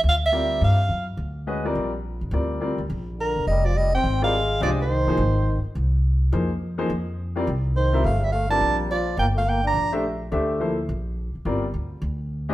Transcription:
X:1
M:4/4
L:1/8
Q:"Swing" 1/4=210
K:Gphr
V:1 name="Soprano saxophone"
f =e3 f3 z | z8 | z6 B2 | e d e g2 f3 |
d c6 z | z8 | z6 c2 | f =e f =a2 z d2 |
g f g b2 z3 | z8 | z8 |]
V:2 name="Grand piano"
z2 [G,CFBd]3 z3 | z2 [A,_D_G=Be] [=G,CF_B=d]2 z3 | [G,CFBd]2 [G,CFBd] z4 z | z4 z [G,CFBd] z2 |
[A,DGce] z2 [F,B,EAc] z4 | z4 [F,B,EAc] z2 [F,B,EAc] | z3 [G,CFBd] z3 [G,CFB=e] | z3 [G,CFBd]3 z2 |
z4 z [=A,DGc=e] z2 | [=A,DGc=e]2 [F,B,=E=Ac] z4 z | [G,CFBd] z6 [A,DGce] |]
V:3 name="Trombone" clef=bass
z8 | z8 | z6 D,2 | G, F, G, C2 A,3 |
F, E,6 z | z8 | z6 E,2 | =A, G, A, D2 z F,2 |
B, =A, B, D2 z3 | z8 | z8 |]
V:4 name="Upright bass" clef=bass
D,,4 G,,2 _G,,2 | D,,4 B,,,3 A,,, | D,,3 D,, B,,,3 =E,,, | F,,,4 A,,,4 |
C,,3 C, A,,,3 z | C,,4 F,,4 | F,,4 C,,4 | G,,,4 B,,,4 |
G,,,4 B,,,4 | D,,4 B,,,3 z | G,,,2 D,,2 D,,4 |]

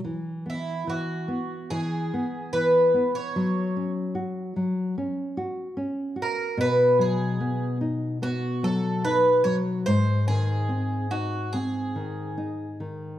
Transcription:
X:1
M:4/4
L:1/16
Q:1/4=73
K:E
V:1 name="Twelve-string acoustic guitar"
z2 E2 F4 G4 B3 c- | c3 z8 z3 ^A2 | B2 G4 z2 F2 A2 B2 c2 | ^B2 G4 F2 G6 z2 |]
V:2 name="Nylon-string guitar"
E,2 B,2 E,2 B,2 E,2 B,2 E,2 B,2 | F,2 C2 F2 F,2 C2 F2 C2 F2 | B,,2 F,2 B,2 D2 B,2 F,2 D2 F,2 | G,,2 D,2 ^B,2 D2 B,2 D,2 D2 D,2 |]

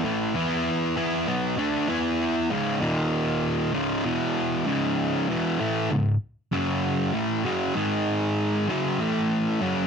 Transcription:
X:1
M:4/4
L:1/8
Q:1/4=97
K:C#m
V:1 name="Distorted electric guitar" clef=bass
[A,,E,A,] [E,B,E]2 [E,B,E] [B,,F,B,] [=D,A,=D] [E,B,E]2 | [C,,G,,C,] [D,,^A,,D,]3 [C,,G,,C,] [E,,B,,E,]2 [C,,G,,C,]- | [C,,G,,C,] [E,,B,,E,] [A,,E,A,] [C,,G,,] z [F,,C,F,]2 [A,,E,A,] | [F,,C,F,] [G,,D,G,]3 [F,,C,F,] [A,,E,A,]2 [F,,C,F,] |]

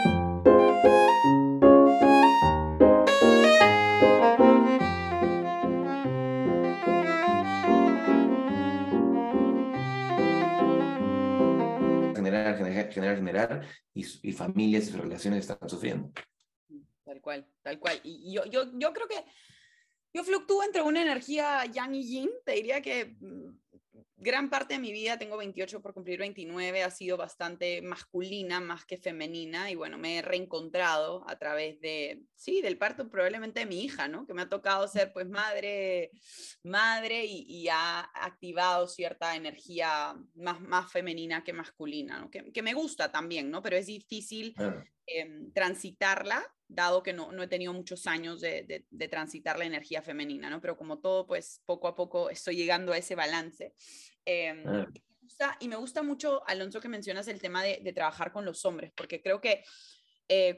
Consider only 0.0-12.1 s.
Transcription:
X:1
M:3/4
L:1/16
Q:"Swing" 1/4=148
K:Ab
V:1 name="Violin"
z4 z3/2 g/2 f2 a2 b2 | z6 f2 a2 b2 | z6 d4 e2 | A6 B,2 C2 C2 |
[K:Fm] G3 F G2 F2 C2 D2 | C6 G2 F2 =E2 | F2 G2 F2 =E/2 D/2 E D2 C2 | D4 z2 B,2 C2 C2 |
G3 F G2 F2 C2 D2 | C6 B,2 C2 C2 |]
V:2 name="Upright piano"
F,,4 [A,CFAc]2 z2 [A,CFAc]2 z2 | D,4 [A,DFAd]2 z2 [A,DFAd]2 z2 | E,,4 [A,CEAc]2 z2 [B,EFGB]2 z2 | A,,4 [A,CEAc]2 z2 [B,C=EGB]2 z2 |
[K:Fm] F,,4 [F,A,CF]2 z2 [F,A,CF]2 z2 | C,4 [F,A,CF]2 z2 [F,A,CF]2 z2 | G,,4 [G,B,DF]2 z2 [G,B,DF]2 z2 | G,,4 [G,B,DF]2 z2 [G,B,DF]2 z2 |
C,4 [=E,G,C=E]2 z2 [E,G,CE]2 z2 | G,,4 [=E,G,C=E]2 z2 [E,G,CE]2 z2 |]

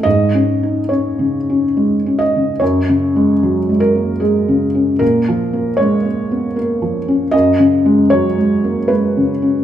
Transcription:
X:1
M:3/4
L:1/8
Q:1/4=75
K:F#
V:1 name="Felt piano"
d2 c3 d | c3 A G2 | A2 c2 z2 | d2 c2 B2 |]
V:2 name="Felt piano" clef=bass
(3G,, C D (3C C, C (3G, C C, | (3F,, C, G, (3F, G, A, (3G, C, C | (3A,, E, A, (3G, A, B, (3A, E, C | (3F,, C, G, (3F, G, A, (3G, C, C |]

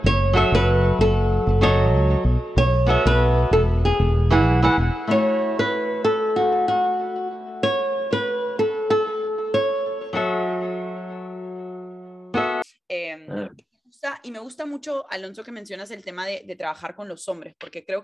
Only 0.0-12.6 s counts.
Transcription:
X:1
M:4/4
L:1/16
Q:"Swing 16ths" 1/4=95
K:A
V:1 name="Nylon-string guitar"
c3 B3 A4 c4 z2 | c3 B3 A2 G6 z2 | c3 B3 A2 F2 F4 z2 | c3 B3 A2 A4 c3 z |
z16 |]
V:2 name="Nylon-string guitar"
z2 [F,FAe]8 [F,FA^d]4 z2 | z2 [B,FAe]6 z3 [E,EGf]2 [E,EGf] z2 | [A,EFc]16- | [A,EFc]16 |
[F,FAe]12- [F,FAe]2 [B,FAe]2 |]
V:3 name="Fretless electric bass" clef=bass
F,,,2 z F,,,2 z F,,,2 z F,,,3 C,, z B,,, z | B,,,2 z B,,,2 z E,,,2 z E,,,3 B,,, z E,,, z | z16 | z16 |
z16 |]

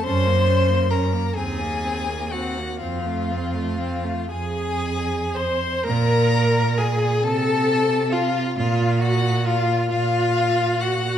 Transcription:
X:1
M:6/8
L:1/16
Q:3/8=44
K:Fphr
V:1 name="Violin"
c'4 b2 a4 g2 | f6 a4 c'2 | b4 a2 =a4 f2 | f2 g2 f2 f4 g2 |]
V:2 name="Violin"
c4 B2 A4 G2 | F6 A4 c2 | B4 A2 =A4 F2 | F2 G2 F2 F4 G2 |]
V:3 name="Viola"
D B, D B, D B, C B, C B, C B, | C =A, C A, C A, _A4 c2 | B4 A2 =A4 F2 | F2 G2 F2 F4 G2 |]
V:4 name="Cello" clef=bass
G,,6 E,,6 | F,,6 F,,6 | B,,6 C,6 | B,,6 B,,6 |]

